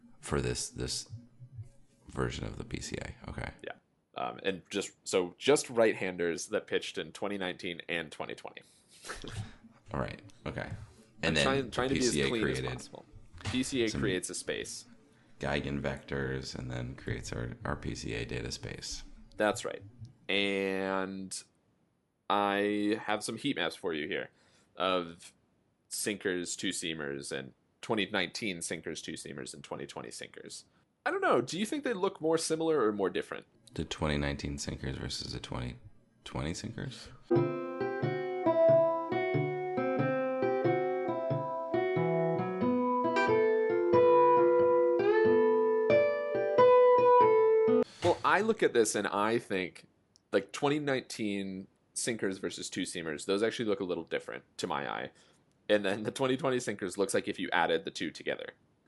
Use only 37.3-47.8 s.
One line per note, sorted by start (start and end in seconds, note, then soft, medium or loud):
37.35 37.97 D3 medium
37.35 39.76 C4 medium
37.80 38.02 G4 medium
38.02 38.63 D3 medium
38.02 38.46 F#4 medium
38.46 39.11 E4 medium
38.68 39.29 D3 medium
39.12 39.97 F#4 medium
39.34 39.95 D3 medium
39.77 39.97 C4 medium
39.99 40.60 D3 medium
39.99 42.60 C4 medium
40.42 40.64 G4 medium
40.64 41.26 D3 medium
40.64 41.08 F#4 medium
41.08 41.73 E4 medium
41.30 41.92 D3 medium
41.74 42.60 F#4 medium
41.96 42.38 E3 medium
42.38 42.62 F#3 medium
42.61 43.23 G2 medium
42.61 45.25 B3 soft
43.04 43.16 E4 soft
43.16 43.28 G4 soft
43.27 43.89 G2 medium
43.27 43.93 A4 medium
43.70 44.36 F4 soft
43.93 44.55 G2 medium
43.93 44.99 B4 medium
44.37 45.28 F4 soft
44.59 45.21 G2 medium
44.99 46.33 A4 medium
45.24 45.87 G2 medium
45.24 47.66 B3 soft
45.90 46.53 G2 medium
45.90 46.57 D5 loud
46.34 46.57 G4 soft
46.58 47.19 G2 medium
46.58 46.97 B4 loud
46.98 47.20 B4 medium
47.20 47.83 G2 medium
47.20 47.83 A4 medium
47.67 47.83 B3 soft